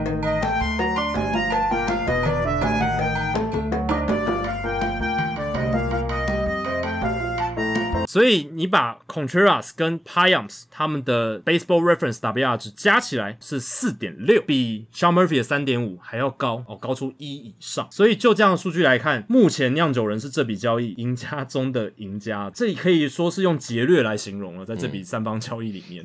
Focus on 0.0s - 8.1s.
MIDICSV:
0, 0, Header, 1, 5, 480
1, 0, Start_track
1, 0, Key_signature, -2, "minor"
1, 0, Tempo, 365854
1, 81, Time_signature, 4, 2, 24, 8
1, 10566, End_track
2, 0, Start_track
2, 0, Title_t, "Accordion"
2, 0, Program_c, 0, 21
2, 328, Note_on_c, 0, 75, 86
2, 551, Note_on_c, 0, 79, 93
2, 557, Note_off_c, 0, 75, 0
2, 789, Note_off_c, 0, 79, 0
2, 792, Note_on_c, 0, 84, 127
2, 1029, Note_off_c, 0, 84, 0
2, 1039, Note_on_c, 0, 82, 99
2, 1263, Note_on_c, 0, 84, 120
2, 1272, Note_off_c, 0, 82, 0
2, 1504, Note_off_c, 0, 84, 0
2, 1528, Note_on_c, 0, 80, 90
2, 1752, Note_on_c, 0, 82, 117
2, 1756, Note_off_c, 0, 80, 0
2, 1988, Note_off_c, 0, 82, 0
2, 2003, Note_on_c, 0, 81, 97
2, 2234, Note_off_c, 0, 81, 0
2, 2237, Note_on_c, 0, 79, 103
2, 2471, Note_off_c, 0, 79, 0
2, 2472, Note_on_c, 0, 77, 92
2, 2708, Note_off_c, 0, 77, 0
2, 2721, Note_on_c, 0, 75, 101
2, 2953, Note_off_c, 0, 75, 0
2, 2983, Note_on_c, 0, 74, 86
2, 3203, Note_off_c, 0, 74, 0
2, 3225, Note_on_c, 0, 76, 96
2, 3445, Note_off_c, 0, 76, 0
2, 3469, Note_on_c, 0, 80, 111
2, 3687, Note_off_c, 0, 80, 0
2, 3687, Note_on_c, 0, 78, 113
2, 3915, Note_off_c, 0, 78, 0
2, 3938, Note_on_c, 0, 79, 100
2, 4374, Note_off_c, 0, 79, 0
2, 5142, Note_on_c, 0, 75, 80
2, 5245, Note_off_c, 0, 75, 0
2, 5384, Note_on_c, 0, 74, 94
2, 5856, Note_on_c, 0, 77, 84
2, 5865, Note_off_c, 0, 74, 0
2, 6094, Note_off_c, 0, 77, 0
2, 6096, Note_on_c, 0, 79, 86
2, 6535, Note_off_c, 0, 79, 0
2, 6571, Note_on_c, 0, 79, 96
2, 7012, Note_off_c, 0, 79, 0
2, 7063, Note_on_c, 0, 74, 75
2, 7275, Note_off_c, 0, 74, 0
2, 7294, Note_on_c, 0, 75, 75
2, 7524, Note_on_c, 0, 77, 82
2, 7534, Note_off_c, 0, 75, 0
2, 7750, Note_off_c, 0, 77, 0
2, 7770, Note_on_c, 0, 77, 85
2, 7876, Note_off_c, 0, 77, 0
2, 8008, Note_on_c, 0, 75, 87
2, 8451, Note_off_c, 0, 75, 0
2, 8483, Note_on_c, 0, 75, 92
2, 8929, Note_off_c, 0, 75, 0
2, 8986, Note_on_c, 0, 79, 77
2, 9221, Note_off_c, 0, 79, 0
2, 9228, Note_on_c, 0, 77, 85
2, 9707, Note_on_c, 0, 81, 88
2, 9710, Note_off_c, 0, 77, 0
2, 9810, Note_off_c, 0, 81, 0
2, 9937, Note_on_c, 0, 82, 96
2, 10403, Note_off_c, 0, 82, 0
2, 10422, Note_on_c, 0, 82, 97
2, 10566, Note_off_c, 0, 82, 0
2, 10566, End_track
3, 0, Start_track
3, 0, Title_t, "Grand piano"
3, 0, Program_c, 1, 0
3, 75, Note_on_c, 1, 51, 84
3, 78, Note_on_c, 1, 63, 84
3, 82, Note_on_c, 1, 75, 84
3, 471, Note_off_c, 1, 51, 0
3, 472, Note_off_c, 1, 63, 0
3, 475, Note_off_c, 1, 75, 0
3, 563, Note_on_c, 1, 57, 80
3, 564, Note_on_c, 1, 69, 83
3, 569, Note_on_c, 1, 81, 78
3, 955, Note_off_c, 1, 57, 0
3, 956, Note_off_c, 1, 69, 0
3, 959, Note_off_c, 1, 81, 0
3, 1040, Note_on_c, 1, 54, 79
3, 1041, Note_on_c, 1, 66, 78
3, 1043, Note_on_c, 1, 78, 78
3, 1237, Note_off_c, 1, 54, 0
3, 1237, Note_off_c, 1, 66, 0
3, 1238, Note_off_c, 1, 78, 0
3, 1272, Note_on_c, 1, 62, 75
3, 1274, Note_on_c, 1, 74, 80
3, 1283, Note_on_c, 1, 86, 74
3, 1668, Note_off_c, 1, 62, 0
3, 1670, Note_off_c, 1, 74, 0
3, 1675, Note_off_c, 1, 86, 0
3, 1753, Note_on_c, 1, 53, 85
3, 1758, Note_on_c, 1, 65, 84
3, 1767, Note_on_c, 1, 77, 80
3, 2149, Note_off_c, 1, 53, 0
3, 2152, Note_off_c, 1, 65, 0
3, 2157, Note_off_c, 1, 77, 0
3, 2245, Note_on_c, 1, 46, 103
3, 2246, Note_on_c, 1, 58, 95
3, 2251, Note_on_c, 1, 70, 103
3, 2439, Note_off_c, 1, 46, 0
3, 2440, Note_off_c, 1, 58, 0
3, 2443, Note_off_c, 1, 70, 0
3, 2480, Note_on_c, 1, 53, 81
3, 2485, Note_on_c, 1, 65, 82
3, 2488, Note_on_c, 1, 77, 75
3, 2676, Note_off_c, 1, 53, 0
3, 2679, Note_off_c, 1, 65, 0
3, 2681, Note_off_c, 1, 77, 0
3, 2726, Note_on_c, 1, 47, 92
3, 2729, Note_on_c, 1, 59, 92
3, 2738, Note_on_c, 1, 71, 89
3, 3116, Note_off_c, 1, 47, 0
3, 3118, Note_off_c, 1, 59, 0
3, 3123, Note_off_c, 1, 71, 0
3, 3205, Note_on_c, 1, 50, 82
3, 3208, Note_on_c, 1, 62, 82
3, 3214, Note_on_c, 1, 74, 79
3, 3596, Note_off_c, 1, 50, 0
3, 3597, Note_off_c, 1, 62, 0
3, 3601, Note_off_c, 1, 74, 0
3, 3673, Note_on_c, 1, 51, 92
3, 3677, Note_on_c, 1, 63, 89
3, 3684, Note_on_c, 1, 75, 98
3, 3871, Note_off_c, 1, 51, 0
3, 3874, Note_off_c, 1, 63, 0
3, 3878, Note_off_c, 1, 75, 0
3, 3910, Note_on_c, 1, 51, 84
3, 3915, Note_on_c, 1, 63, 86
3, 3917, Note_on_c, 1, 75, 84
3, 4307, Note_off_c, 1, 51, 0
3, 4309, Note_off_c, 1, 63, 0
3, 4311, Note_off_c, 1, 75, 0
3, 4389, Note_on_c, 1, 57, 77
3, 4391, Note_on_c, 1, 69, 80
3, 4394, Note_on_c, 1, 81, 82
3, 4786, Note_off_c, 1, 57, 0
3, 4787, Note_off_c, 1, 69, 0
3, 4789, Note_off_c, 1, 81, 0
3, 4871, Note_on_c, 1, 54, 80
3, 4876, Note_on_c, 1, 78, 75
3, 4878, Note_on_c, 1, 66, 78
3, 5070, Note_off_c, 1, 54, 0
3, 5073, Note_off_c, 1, 78, 0
3, 5075, Note_off_c, 1, 66, 0
3, 5121, Note_on_c, 1, 62, 83
3, 5126, Note_on_c, 1, 74, 75
3, 5132, Note_on_c, 1, 86, 80
3, 5513, Note_off_c, 1, 62, 0
3, 5516, Note_off_c, 1, 74, 0
3, 5520, Note_off_c, 1, 86, 0
3, 5605, Note_on_c, 1, 53, 82
3, 5610, Note_on_c, 1, 77, 82
3, 5612, Note_on_c, 1, 65, 84
3, 5799, Note_off_c, 1, 53, 0
3, 5802, Note_off_c, 1, 77, 0
3, 5803, Note_off_c, 1, 65, 0
3, 6081, Note_on_c, 1, 46, 86
3, 6084, Note_on_c, 1, 58, 84
3, 6088, Note_on_c, 1, 70, 86
3, 6276, Note_off_c, 1, 46, 0
3, 6278, Note_off_c, 1, 58, 0
3, 6280, Note_off_c, 1, 70, 0
3, 6317, Note_on_c, 1, 53, 71
3, 6323, Note_on_c, 1, 65, 68
3, 6327, Note_on_c, 1, 77, 67
3, 6515, Note_off_c, 1, 53, 0
3, 6518, Note_off_c, 1, 65, 0
3, 6520, Note_off_c, 1, 77, 0
3, 6557, Note_on_c, 1, 46, 76
3, 6560, Note_on_c, 1, 58, 79
3, 6563, Note_on_c, 1, 70, 75
3, 6951, Note_off_c, 1, 46, 0
3, 6954, Note_off_c, 1, 58, 0
3, 6955, Note_off_c, 1, 70, 0
3, 7032, Note_on_c, 1, 50, 70
3, 7037, Note_on_c, 1, 62, 65
3, 7042, Note_on_c, 1, 74, 71
3, 7429, Note_off_c, 1, 50, 0
3, 7432, Note_off_c, 1, 62, 0
3, 7435, Note_off_c, 1, 74, 0
3, 7521, Note_on_c, 1, 46, 84
3, 7527, Note_on_c, 1, 58, 83
3, 7531, Note_on_c, 1, 70, 79
3, 7717, Note_off_c, 1, 46, 0
3, 7721, Note_off_c, 1, 58, 0
3, 7723, Note_off_c, 1, 70, 0
3, 7752, Note_on_c, 1, 46, 76
3, 7757, Note_on_c, 1, 58, 75
3, 7759, Note_on_c, 1, 70, 77
3, 8149, Note_off_c, 1, 46, 0
3, 8152, Note_off_c, 1, 58, 0
3, 8154, Note_off_c, 1, 70, 0
3, 8241, Note_on_c, 1, 55, 70
3, 8249, Note_on_c, 1, 67, 71
3, 8250, Note_on_c, 1, 79, 71
3, 8635, Note_off_c, 1, 55, 0
3, 8640, Note_off_c, 1, 67, 0
3, 8640, Note_off_c, 1, 79, 0
3, 8731, Note_on_c, 1, 48, 66
3, 8731, Note_on_c, 1, 60, 66
3, 8735, Note_on_c, 1, 72, 70
3, 8924, Note_off_c, 1, 48, 0
3, 8924, Note_off_c, 1, 60, 0
3, 8927, Note_off_c, 1, 72, 0
3, 8965, Note_on_c, 1, 57, 74
3, 8966, Note_on_c, 1, 69, 69
3, 8971, Note_on_c, 1, 81, 70
3, 9358, Note_off_c, 1, 57, 0
3, 9359, Note_off_c, 1, 69, 0
3, 9361, Note_off_c, 1, 81, 0
3, 9440, Note_on_c, 1, 53, 71
3, 9448, Note_on_c, 1, 65, 72
3, 9450, Note_on_c, 1, 77, 73
3, 9835, Note_off_c, 1, 53, 0
3, 9840, Note_off_c, 1, 65, 0
3, 9841, Note_off_c, 1, 77, 0
3, 9926, Note_on_c, 1, 45, 87
3, 9928, Note_on_c, 1, 57, 89
3, 9934, Note_on_c, 1, 69, 87
3, 10122, Note_off_c, 1, 45, 0
3, 10123, Note_off_c, 1, 57, 0
3, 10127, Note_off_c, 1, 69, 0
3, 10178, Note_on_c, 1, 53, 71
3, 10183, Note_on_c, 1, 65, 70
3, 10187, Note_on_c, 1, 77, 70
3, 10369, Note_off_c, 1, 53, 0
3, 10373, Note_off_c, 1, 65, 0
3, 10374, Note_off_c, 1, 77, 0
3, 10415, Note_on_c, 1, 45, 81
3, 10419, Note_on_c, 1, 57, 85
3, 10420, Note_on_c, 1, 72, 87
3, 10566, Note_off_c, 1, 45, 0
3, 10566, Note_off_c, 1, 57, 0
3, 10566, Note_off_c, 1, 72, 0
3, 10566, End_track
4, 0, Start_track
4, 0, Title_t, "Upright bass"
4, 0, Program_c, 2, 32
4, 0, Note_on_c, 2, 33, 90
4, 721, Note_off_c, 2, 33, 0
4, 794, Note_on_c, 2, 38, 99
4, 1466, Note_off_c, 2, 38, 0
4, 1515, Note_on_c, 2, 31, 95
4, 2640, Note_off_c, 2, 31, 0
4, 2715, Note_on_c, 2, 28, 98
4, 3386, Note_off_c, 2, 28, 0
4, 3425, Note_on_c, 2, 33, 97
4, 4555, Note_off_c, 2, 33, 0
4, 4631, Note_on_c, 2, 38, 98
4, 5304, Note_off_c, 2, 38, 0
4, 5361, Note_on_c, 2, 31, 97
4, 6483, Note_off_c, 2, 31, 0
4, 6548, Note_on_c, 2, 38, 83
4, 7223, Note_off_c, 2, 38, 0
4, 7265, Note_on_c, 2, 36, 83
4, 8398, Note_off_c, 2, 36, 0
4, 8474, Note_on_c, 2, 41, 87
4, 9148, Note_off_c, 2, 41, 0
4, 9197, Note_on_c, 2, 34, 83
4, 10325, Note_off_c, 2, 34, 0
4, 10392, Note_on_c, 2, 41, 95
4, 10566, Note_off_c, 2, 41, 0
4, 10566, End_track
5, 0, Start_track
5, 0, Title_t, "Drums"
5, 74, Note_on_c, 9, 56, 112
5, 205, Note_off_c, 9, 56, 0
5, 298, Note_on_c, 9, 68, 112
5, 331, Note_on_c, 9, 63, 38
5, 429, Note_off_c, 9, 68, 0
5, 462, Note_off_c, 9, 63, 0
5, 538, Note_on_c, 9, 66, 64
5, 556, Note_on_c, 9, 56, 73
5, 560, Note_on_c, 9, 63, 104
5, 670, Note_off_c, 9, 66, 0
5, 687, Note_off_c, 9, 56, 0
5, 691, Note_off_c, 9, 63, 0
5, 788, Note_on_c, 9, 68, 70
5, 802, Note_on_c, 9, 63, 35
5, 919, Note_off_c, 9, 68, 0
5, 933, Note_off_c, 9, 63, 0
5, 1037, Note_on_c, 9, 56, 106
5, 1046, Note_on_c, 9, 63, 36
5, 1168, Note_off_c, 9, 56, 0
5, 1178, Note_off_c, 9, 63, 0
5, 1262, Note_on_c, 9, 68, 108
5, 1279, Note_on_c, 9, 63, 35
5, 1393, Note_off_c, 9, 68, 0
5, 1410, Note_off_c, 9, 63, 0
5, 1498, Note_on_c, 9, 66, 90
5, 1513, Note_on_c, 9, 56, 69
5, 1513, Note_on_c, 9, 63, 86
5, 1630, Note_off_c, 9, 66, 0
5, 1644, Note_off_c, 9, 56, 0
5, 1644, Note_off_c, 9, 63, 0
5, 1750, Note_on_c, 9, 63, 89
5, 1882, Note_off_c, 9, 63, 0
5, 1973, Note_on_c, 9, 68, 110
5, 1995, Note_on_c, 9, 56, 115
5, 1998, Note_on_c, 9, 63, 38
5, 2104, Note_off_c, 9, 68, 0
5, 2126, Note_off_c, 9, 56, 0
5, 2129, Note_off_c, 9, 63, 0
5, 2233, Note_on_c, 9, 63, 37
5, 2364, Note_off_c, 9, 63, 0
5, 2454, Note_on_c, 9, 66, 67
5, 2454, Note_on_c, 9, 68, 92
5, 2468, Note_on_c, 9, 63, 112
5, 2480, Note_on_c, 9, 56, 72
5, 2586, Note_off_c, 9, 66, 0
5, 2586, Note_off_c, 9, 68, 0
5, 2599, Note_off_c, 9, 63, 0
5, 2612, Note_off_c, 9, 56, 0
5, 2708, Note_on_c, 9, 63, 36
5, 2722, Note_on_c, 9, 56, 79
5, 2839, Note_off_c, 9, 63, 0
5, 2854, Note_off_c, 9, 56, 0
5, 2928, Note_on_c, 9, 68, 110
5, 2957, Note_on_c, 9, 63, 35
5, 2957, Note_on_c, 9, 64, 90
5, 2966, Note_on_c, 9, 56, 106
5, 3059, Note_off_c, 9, 68, 0
5, 3088, Note_off_c, 9, 63, 0
5, 3088, Note_off_c, 9, 64, 0
5, 3097, Note_off_c, 9, 56, 0
5, 3204, Note_on_c, 9, 63, 38
5, 3335, Note_off_c, 9, 63, 0
5, 3430, Note_on_c, 9, 66, 94
5, 3430, Note_on_c, 9, 68, 116
5, 3440, Note_on_c, 9, 56, 76
5, 3450, Note_on_c, 9, 63, 92
5, 3562, Note_off_c, 9, 66, 0
5, 3562, Note_off_c, 9, 68, 0
5, 3572, Note_off_c, 9, 56, 0
5, 3581, Note_off_c, 9, 63, 0
5, 3656, Note_on_c, 9, 68, 87
5, 3681, Note_on_c, 9, 63, 87
5, 3787, Note_off_c, 9, 68, 0
5, 3812, Note_off_c, 9, 63, 0
5, 3920, Note_on_c, 9, 56, 108
5, 3921, Note_on_c, 9, 63, 36
5, 4051, Note_off_c, 9, 56, 0
5, 4052, Note_off_c, 9, 63, 0
5, 4138, Note_on_c, 9, 68, 114
5, 4164, Note_on_c, 9, 63, 38
5, 4269, Note_off_c, 9, 68, 0
5, 4295, Note_off_c, 9, 63, 0
5, 4380, Note_on_c, 9, 66, 67
5, 4400, Note_on_c, 9, 63, 101
5, 4401, Note_on_c, 9, 56, 78
5, 4401, Note_on_c, 9, 60, 104
5, 4511, Note_off_c, 9, 66, 0
5, 4531, Note_off_c, 9, 63, 0
5, 4533, Note_off_c, 9, 56, 0
5, 4533, Note_off_c, 9, 60, 0
5, 4614, Note_on_c, 9, 68, 73
5, 4640, Note_on_c, 9, 63, 36
5, 4644, Note_on_c, 9, 60, 81
5, 4746, Note_off_c, 9, 68, 0
5, 4771, Note_off_c, 9, 63, 0
5, 4775, Note_off_c, 9, 60, 0
5, 4883, Note_on_c, 9, 56, 106
5, 4883, Note_on_c, 9, 60, 81
5, 4884, Note_on_c, 9, 63, 35
5, 5014, Note_off_c, 9, 56, 0
5, 5014, Note_off_c, 9, 60, 0
5, 5015, Note_off_c, 9, 63, 0
5, 5102, Note_on_c, 9, 65, 107
5, 5102, Note_on_c, 9, 68, 116
5, 5120, Note_on_c, 9, 63, 35
5, 5127, Note_on_c, 9, 61, 98
5, 5233, Note_off_c, 9, 65, 0
5, 5233, Note_off_c, 9, 68, 0
5, 5251, Note_off_c, 9, 63, 0
5, 5258, Note_off_c, 9, 61, 0
5, 5353, Note_on_c, 9, 66, 90
5, 5356, Note_on_c, 9, 63, 88
5, 5369, Note_on_c, 9, 56, 74
5, 5369, Note_on_c, 9, 61, 98
5, 5484, Note_off_c, 9, 66, 0
5, 5487, Note_off_c, 9, 63, 0
5, 5500, Note_off_c, 9, 56, 0
5, 5500, Note_off_c, 9, 61, 0
5, 5594, Note_on_c, 9, 66, 87
5, 5604, Note_on_c, 9, 63, 94
5, 5609, Note_on_c, 9, 61, 93
5, 5725, Note_off_c, 9, 66, 0
5, 5735, Note_off_c, 9, 63, 0
5, 5740, Note_off_c, 9, 61, 0
5, 5829, Note_on_c, 9, 65, 91
5, 5845, Note_on_c, 9, 63, 33
5, 5961, Note_off_c, 9, 65, 0
5, 5977, Note_off_c, 9, 63, 0
5, 6081, Note_on_c, 9, 63, 35
5, 6213, Note_off_c, 9, 63, 0
5, 6314, Note_on_c, 9, 65, 69
5, 6314, Note_on_c, 9, 66, 60
5, 6318, Note_on_c, 9, 63, 94
5, 6445, Note_off_c, 9, 65, 0
5, 6445, Note_off_c, 9, 66, 0
5, 6449, Note_off_c, 9, 63, 0
5, 6559, Note_on_c, 9, 63, 32
5, 6690, Note_off_c, 9, 63, 0
5, 6796, Note_on_c, 9, 63, 33
5, 6796, Note_on_c, 9, 64, 75
5, 6802, Note_on_c, 9, 65, 88
5, 6927, Note_off_c, 9, 63, 0
5, 6927, Note_off_c, 9, 64, 0
5, 6934, Note_off_c, 9, 65, 0
5, 7034, Note_on_c, 9, 65, 67
5, 7040, Note_on_c, 9, 63, 32
5, 7166, Note_off_c, 9, 65, 0
5, 7171, Note_off_c, 9, 63, 0
5, 7270, Note_on_c, 9, 63, 84
5, 7276, Note_on_c, 9, 65, 92
5, 7276, Note_on_c, 9, 66, 81
5, 7402, Note_off_c, 9, 63, 0
5, 7408, Note_off_c, 9, 65, 0
5, 7408, Note_off_c, 9, 66, 0
5, 7514, Note_on_c, 9, 63, 81
5, 7645, Note_off_c, 9, 63, 0
5, 7755, Note_on_c, 9, 63, 35
5, 7755, Note_on_c, 9, 65, 66
5, 7886, Note_off_c, 9, 63, 0
5, 7886, Note_off_c, 9, 65, 0
5, 7994, Note_on_c, 9, 65, 91
5, 7995, Note_on_c, 9, 63, 37
5, 8125, Note_off_c, 9, 65, 0
5, 8126, Note_off_c, 9, 63, 0
5, 8234, Note_on_c, 9, 66, 60
5, 8236, Note_on_c, 9, 63, 101
5, 8365, Note_off_c, 9, 66, 0
5, 8367, Note_off_c, 9, 63, 0
5, 8478, Note_on_c, 9, 63, 31
5, 8609, Note_off_c, 9, 63, 0
5, 8718, Note_on_c, 9, 65, 66
5, 8720, Note_on_c, 9, 63, 34
5, 8849, Note_off_c, 9, 65, 0
5, 8852, Note_off_c, 9, 63, 0
5, 8963, Note_on_c, 9, 65, 89
5, 8966, Note_on_c, 9, 63, 33
5, 9094, Note_off_c, 9, 65, 0
5, 9097, Note_off_c, 9, 63, 0
5, 9207, Note_on_c, 9, 63, 35
5, 9208, Note_on_c, 9, 66, 83
5, 9338, Note_off_c, 9, 63, 0
5, 9340, Note_off_c, 9, 66, 0
5, 9444, Note_on_c, 9, 63, 34
5, 9575, Note_off_c, 9, 63, 0
5, 9682, Note_on_c, 9, 65, 88
5, 9687, Note_on_c, 9, 63, 34
5, 9813, Note_off_c, 9, 65, 0
5, 9818, Note_off_c, 9, 63, 0
5, 9935, Note_on_c, 9, 63, 33
5, 10066, Note_off_c, 9, 63, 0
5, 10169, Note_on_c, 9, 65, 72
5, 10169, Note_on_c, 9, 66, 61
5, 10175, Note_on_c, 9, 63, 98
5, 10300, Note_off_c, 9, 65, 0
5, 10300, Note_off_c, 9, 66, 0
5, 10306, Note_off_c, 9, 63, 0
5, 10423, Note_on_c, 9, 63, 32
5, 10554, Note_off_c, 9, 63, 0
5, 10566, End_track
0, 0, End_of_file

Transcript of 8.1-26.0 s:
所以你把 Contreras 跟 Payams 他们的 Baseball Reference WR 值加起来是四点六，比 Sean Murphy 的三点五还要高哦，高出一以上。所以就这样的数据来看，目前酿酒人是这笔交易赢家中的赢家， 这里可以说是用劫掠来形容了，在这笔三方交易里面。